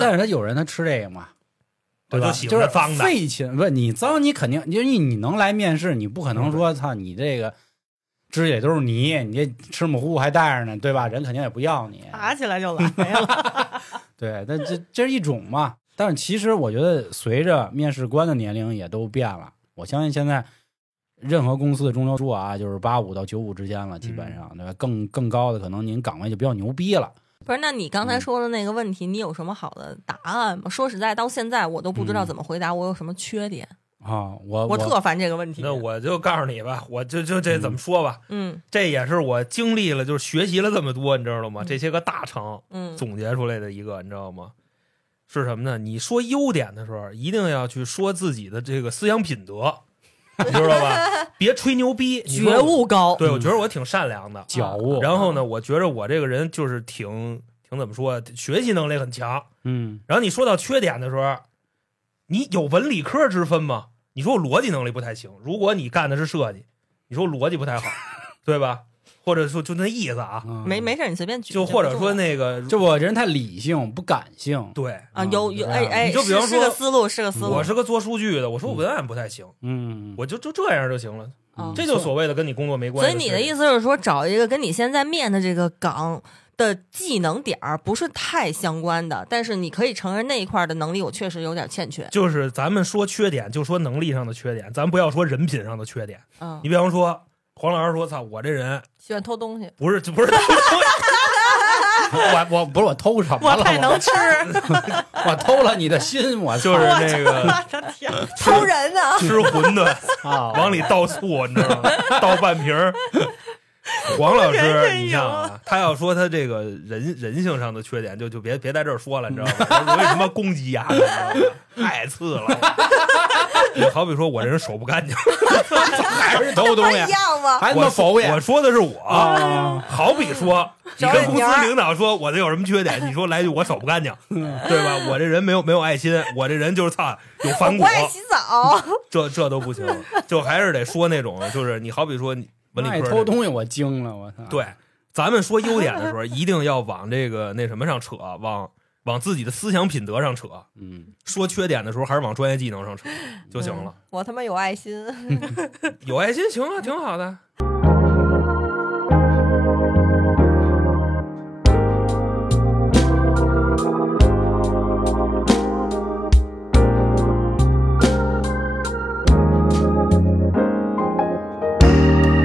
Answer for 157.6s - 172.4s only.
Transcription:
157.60 157.80 C2 medium
157.60 157.79 A#2 medium
157.60 157.82 G#3 medium
157.60 157.85 C4 medium
157.60 157.85 D4 medium
157.60 157.82 G4 medium
157.60 157.85 G4 medium
157.60 157.85 A#4 medium
157.82 158.64 D#2 medium
157.82 159.07 D#3 soft
157.82 158.41 F3 soft
157.82 158.77 G#3 soft
157.82 158.77 C#4 soft
157.82 158.78 D#4 soft
157.82 158.78 F4 soft
157.82 158.78 A#4 medium
157.87 158.42 G#3 soft
157.87 158.42 C#4 medium
157.87 159.09 F4 soft
157.87 159.08 A#4 medium
159.09 159.92 D#2 medium
159.09 160.34 D#3 medium
159.09 160.35 D#3 soft
159.09 160.04 C4 medium
159.09 160.35 C4 soft
159.09 160.04 D#4 medium
159.09 160.05 G#4 medium
159.09 161.20 C5 medium
159.13 160.35 G#3 soft
159.13 161.20 D#4 medium
159.96 160.35 F2 medium
160.37 161.19 D#2 medium
160.37 161.62 D#3 medium
160.37 160.95 F3 soft
160.37 161.32 G3 medium
160.37 161.32 C#4 soft
160.37 161.32 D#4 medium
160.37 161.33 F4 medium
160.37 160.96 G4 soft
160.37 161.33 A#4 medium
160.41 160.96 C#4 soft
161.65 162.47 G#1 medium
161.65 162.89 G#2 medium
161.65 162.59 G#3 medium
161.65 162.90 A#3 soft
161.65 162.59 C4 medium
161.65 162.90 C4 soft
161.65 162.59 D#4 medium
161.65 162.90 G4 soft
161.65 162.60 G4 medium
161.65 161.73 A4 medium
161.65 kick medium
161.65 closed hi-hat medium
161.74 162.64 A#4 medium
162.09 closed hi-hat soft
162.51 162.90 A#1 medium
162.51 closed hi-hat soft
162.91 163.74 C2 medium
162.91 164.16 C3 soft
162.91 163.86 A#3 medium
162.91 163.87 C4 soft
162.91 163.87 E4 soft
162.91 163.87 G4 soft
162.91 closed hi-hat medium
162.95 164.17 E3 soft
162.95 164.17 A#3 soft
162.95 164.18 E4 medium
162.95 164.18 G4 medium
162.95 163.88 C5 medium
162.95 163.34 C5 medium
162.95 snare medium
163.36 163.75 A#4 medium
163.36 closed hi-hat soft
163.78 164.22 G#4 medium
163.78 closed hi-hat soft
164.19 165.05 G#1 medium
164.19 165.43 G#2 soft
164.19 165.13 G#3 medium
164.19 165.43 G#3 soft
164.19 165.86 C4 soft
164.19 165.14 D#4 medium
164.19 165.44 D#4 soft
164.19 165.14 F4 medium
164.19 165.86 F4 medium
164.19 165.43 G4 soft
164.19 165.14 G4 medium
164.19 165.15 C5 medium
164.19 kick medium
164.19 closed hi-hat medium
164.64 closed hi-hat soft
165.05 166.70 A#1 medium
165.05 closed hi-hat soft
165.46 166.40 G#3 medium
165.46 166.41 D#4 medium
165.46 166.41 F4 medium
165.46 166.42 G4 medium
165.46 166.42 A#4 medium
165.46 snare medium
165.46 closed hi-hat medium
165.90 166.28 G#3 soft
165.90 166.29 D#4 soft
165.90 166.29 G4 soft
165.90 closed hi-hat soft
166.32 kick medium
166.32 closed hi-hat soft
166.73 167.55 A#1 medium
166.73 167.97 A#2 medium
166.73 167.67 G#3 medium
166.73 167.31 G#3 soft
166.73 167.68 C4 medium
166.73 167.31 C4 soft
166.73 167.68 D4 medium
166.73 167.31 D4 soft
166.73 167.31 G4 soft
166.73 167.69 G4 medium
166.73 167.69 A#4 medium
166.73 kick medium
166.73 closed hi-hat medium
167.17 167.58 F4 medium
167.17 closed hi-hat soft
167.59 169.24 C2 medium
167.59 168.03 G4 medium
167.59 closed hi-hat soft
167.99 168.95 G#3 medium
167.99 168.95 C4 soft
167.99 168.95 D4 soft
167.99 168.96 G4 soft
167.99 168.40 A#4 medium
167.99 closed hi-hat medium
168.04 168.96 C5 medium
168.04 snare medium
168.44 168.87 C5 medium
168.44 closed hi-hat soft
168.84 169.24 A#4 medium
168.84 closed hi-hat soft
169.25 170.08 D#2 medium
169.25 170.49 F3 soft
169.25 170.50 G#3 soft
169.25 170.21 G#3 medium
169.25 170.22 A#3 medium
169.25 170.50 C#4 soft
169.25 170.18 G#4 medium
169.25 kick medium
169.25 closed hi-hat medium
169.29 170.51 D#3 soft
169.29 170.22 C#4 medium
169.29 170.23 D#4 medium
169.29 170.23 A#4 medium
169.70 snare soft
169.70 closed hi-hat soft
170.11 170.52 F2 medium
170.11 closed hi-hat soft
170.54 171.48 G#3 medium
170.54 171.48 A#3 medium
170.54 171.49 C#4 medium
170.54 171.49 D#4 medium
170.54 170.98 C5 medium
170.98 171.36 F3 soft
170.98 171.36 G#3 soft
170.98 171.36 C#4 soft
170.98 171.18 G5 soft
170.98 171.17 C6 soft
171.19 171.59 D#5 soft
171.19 171.58 G#5 medium
171.62 171.81 A#4 soft
171.62 172.01 D#5 soft
171.80 172.45 D#2 medium
171.80 172.45 D#3 medium
171.80 171.87 F3 medium
171.80 172.45 A#3 medium
171.80 172.45 C#4 medium
171.80 172.45 D#4 medium
171.80 172.45 G4 medium
171.80 172.45 A#4 medium
171.80 172.45 D#5 medium
171.80 172.45 A#5 medium
171.80 kick loud
171.80 crash medium
171.84 172.45 G3 medium
171.84 172.45 A#3 medium
171.84 172.45 C#4 medium
172.23 ride soft

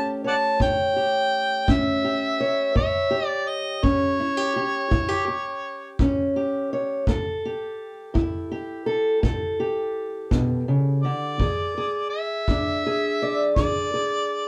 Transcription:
0.00 0.16 A2 medium
0.00 2.72 A3 medium
0.00 1.68 C#4 medium
0.00 0.96 G4 medium
0.00 0.24 C#5 medium
0.00 0.10 A5 loud
0.24 0.60 C#5 medium
0.24 0.36 D5 medium
0.24 0.34 F#5 medium
0.24 0.59 A5 medium
0.60 1.24 A2 medium
0.60 2.40 C#5 medium
0.60 1.73 G5 loud
0.60 kick medium
0.96 2.04 G4 soft
1.68 2.33 A2 medium
1.68 3.13 C#4 medium
1.68 2.76 E5 medium
1.68 kick medium
2.04 2.78 G4 medium
2.40 2.75 C#5 medium
2.75 3.40 A2 medium
2.75 6.72 C#5 medium
2.75 3.27 E5 medium
2.75 kick medium
3.10 4.19 G4 medium
3.27 3.49 D5 medium
3.48 3.86 D#5 medium
3.83 4.48 A2 medium
3.83 6.00 C#4 medium
3.83 6.00 C#5 medium
3.83 kick medium
4.20 4.37 E4 medium
4.37 4.55 G4 soft
4.56 4.91 G4 medium
4.91 5.56 A2 medium
4.91 5.08 E4 medium
4.91 kick medium
5.08 5.27 G4 soft
5.28 6.35 G4 medium
5.99 6.64 A2 medium
5.99 7.04 C#4 medium
5.99 kick medium
6.36 7.04 G4 medium
6.73 7.04 C#5 medium
7.07 7.73 A2 medium
7.07 8.85 A4 medium
7.07 kick medium
7.45 8.50 G4 medium
8.14 8.80 A2 medium
8.14 11.35 E4 medium
8.14 kick medium
8.51 9.59 G4 medium
8.86 9.22 A4 medium
9.23 9.88 A2 medium
9.23 11.40 A4 medium
9.23 kick medium
9.60 11.36 G4 medium
10.31 10.67 B2 medium
10.31 kick medium
10.68 11.04 C#3 medium
11.03 11.40 D3 medium
11.03 12.08 D5 medium
11.40 12.05 E3 medium
11.40 11.76 G#4 medium
11.40 kick medium
11.78 12.85 G#4 medium
12.10 13.51 E5 medium
12.48 13.14 E3 medium
12.48 14.48 D4 medium
12.48 kick medium
12.86 13.57 G#4 medium
13.22 14.48 D5 medium
13.56 14.22 E3 medium
13.56 13.93 G#4 medium
13.56 14.48 D5 loud
13.56 kick medium
13.94 14.48 G#4 medium

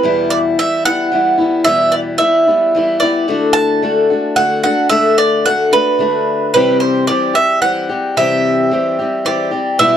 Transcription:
0.00 0.58 E2 medium
0.00 0.30 B4 medium
0.04 0.59 B2 medium
0.04 0.58 E3 medium
0.04 0.59 G3 medium
0.04 0.59 B3 medium
0.04 0.59 E4 medium
0.30 0.38 D5 medium
0.59 0.86 E3 soft
0.59 0.85 G3 soft
0.59 0.85 B3 medium
0.59 0.84 E4 medium
0.59 0.85 E5 medium
0.85 1.10 E3 soft
0.85 1.12 G3 soft
0.85 1.12 B3 soft
0.85 1.12 E4 soft
0.85 1.63 F#5 medium
1.12 1.39 E3 soft
1.12 1.39 G3 medium
1.12 1.38 B3 medium
1.12 1.36 E4 medium
1.38 1.65 E3 soft
1.38 1.65 G3 soft
1.38 1.66 B3 soft
1.38 1.66 E4 soft
1.64 2.20 E2 medium
1.64 2.21 B2 medium
1.64 2.19 E3 medium
1.64 2.20 G3 medium
1.64 2.20 B3 medium
1.64 2.21 E4 medium
1.64 1.94 E5 medium
1.92 1.99 D5 medium
2.18 2.48 E3 soft
2.18 2.48 G3 soft
2.18 2.47 B3 medium
2.18 2.99 E5 medium
2.23 2.46 E4 medium
2.47 2.73 E3 soft
2.47 2.75 G3 soft
2.47 2.75 B3 soft
2.47 2.75 E4 soft
2.75 3.02 E3 soft
2.75 3.03 G3 medium
2.75 3.02 B3 medium
2.75 3.01 E4 medium
3.00 3.29 B3 soft
3.00 3.30 E4 soft
3.00 3.52 D5 medium
3.04 3.27 E3 soft
3.04 3.28 G3 soft
3.28 3.81 D3 medium
3.28 3.82 A3 medium
3.28 3.82 D4 medium
3.28 3.83 F#4 medium
3.53 4.36 A5 medium
3.82 4.10 D3 soft
3.82 4.11 A3 soft
3.82 4.10 D4 medium
3.82 4.09 F#4 medium
4.10 4.36 A3 soft
4.10 4.37 D4 soft
4.10 4.37 F#4 soft
4.36 4.64 D3 soft
4.36 4.65 A3 soft
4.36 4.64 D4 soft
4.36 4.62 F#4 medium
4.36 4.62 F#5 medium
4.63 4.89 A3 soft
4.63 4.90 D4 soft
4.63 4.90 F#4 soft
4.63 4.89 F#5 medium
4.89 5.44 D3 medium
4.89 5.45 A3 medium
4.89 5.45 D4 medium
4.89 5.46 F#4 medium
4.89 5.16 E5 medium
5.18 5.47 D5 medium
5.45 5.73 D3 soft
5.45 5.73 A3 soft
5.45 5.71 D4 medium
5.45 5.70 F#4 soft
5.45 5.74 F#5 medium
5.71 5.99 A3 soft
5.71 5.99 D4 soft
5.71 6.00 F#4 soft
5.71 6.51 B4 medium
5.99 6.54 D3 soft
5.99 6.54 A3 soft
5.99 6.55 D4 medium
5.99 6.55 F#4 medium
6.54 7.09 C3 medium
6.54 7.07 E3 medium
6.54 7.09 G3 medium
6.54 7.09 C4 medium
6.54 7.11 G4 medium
6.54 6.80 B4 medium
6.80 7.07 C5 medium
7.07 7.36 E3 medium
7.07 7.36 G3 soft
7.07 7.34 C4 medium
7.07 7.32 G4 medium
7.07 7.36 D5 medium
7.33 7.61 G3 soft
7.33 7.63 C4 soft
7.33 7.62 G4 soft
7.33 7.61 E5 medium
7.61 7.90 E3 medium
7.61 7.90 G3 medium
7.61 7.90 C4 medium
7.61 7.88 G4 medium
7.61 8.17 F#5 medium
7.89 8.17 G3 soft
7.89 8.17 C4 soft
7.89 8.17 G4 soft
8.17 8.72 C3 medium
8.17 8.70 E3 medium
8.17 8.71 G3 medium
8.17 8.72 C4 medium
8.17 8.73 G4 medium
8.17 9.49 E5 medium
8.71 8.99 E3 soft
8.71 8.99 G3 soft
8.71 8.98 C4 soft
8.71 8.98 G4 medium
8.99 9.24 G3 soft
8.99 9.25 C4 soft
8.99 9.26 G4 soft
9.25 9.53 E3 medium
9.25 9.53 G3 medium
9.25 9.52 C4 medium
9.25 9.50 G4 medium
9.25 9.79 D5 medium
9.51 9.79 G3 soft
9.51 9.79 C4 soft
9.51 9.79 G4 soft
9.79 9.96 E2 medium
9.79 9.96 B2 medium
9.79 9.96 E3 medium
9.79 9.96 G3 medium
9.79 9.96 B3 medium
9.79 9.96 E4 medium
9.79 9.96 E5 medium

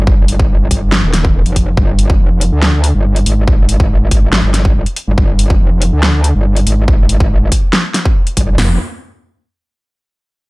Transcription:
0.00 0.69 G1 medium
0.07 kick loud
0.28 closed hi-hat medium
0.40 kick loud
0.71 1.02 G1 loud
0.71 kick medium
0.71 closed hi-hat medium
0.92 snare loud
1.03 1.44 D#1 loud
1.14 snare medium
1.14 closed hi-hat medium
1.25 kick loud
1.46 1.76 F1 loud
1.46 closed hi-hat soft
1.56 kick medium
1.56 closed hi-hat medium
1.77 2.18 G1 loud
1.77 kick loud
1.99 closed hi-hat medium
2.10 kick loud
2.20 2.51 F1 loud
2.41 closed hi-hat medium
2.52 2.93 D2 medium
2.63 snare loud
2.84 closed hi-hat medium
2.95 3.25 G1 medium
3.16 closed hi-hat soft
3.26 4.10 G#1 medium
3.26 closed hi-hat medium
3.48 kick loud
3.69 closed hi-hat medium
3.80 kick loud
4.11 4.42 G#1 medium
4.11 kick medium
4.11 closed hi-hat medium
4.33 snare loud
4.44 4.74 G1 loud
4.54 snare medium
4.54 closed hi-hat medium
4.65 kick loud
4.75 4.85 G1 loud
4.86 closed hi-hat soft
4.96 closed hi-hat medium
5.08 5.16 G1 loud
5.18 5.59 G1 loud
5.18 kick loud
5.39 closed hi-hat medium
5.50 kick loud
5.60 5.91 F1 loud
5.82 closed hi-hat medium
5.93 6.33 D2 medium
6.03 snare loud
6.24 closed hi-hat medium
6.35 6.65 G1 loud
6.57 closed hi-hat soft
6.67 7.50 G#1 medium
6.67 closed hi-hat medium
6.88 kick loud
7.09 closed hi-hat medium
7.20 kick loud
7.52 kick medium
7.52 closed hi-hat medium
7.73 snare loud
7.94 snare medium
7.94 closed hi-hat medium
8.05 kick loud
8.27 closed hi-hat soft
8.37 8.57 G1 medium
8.37 kick medium
8.37 closed hi-hat medium
8.58 8.78 F1 loud
8.58 snare loud
8.58 floor tom loud
8.58 open hi-hat medium

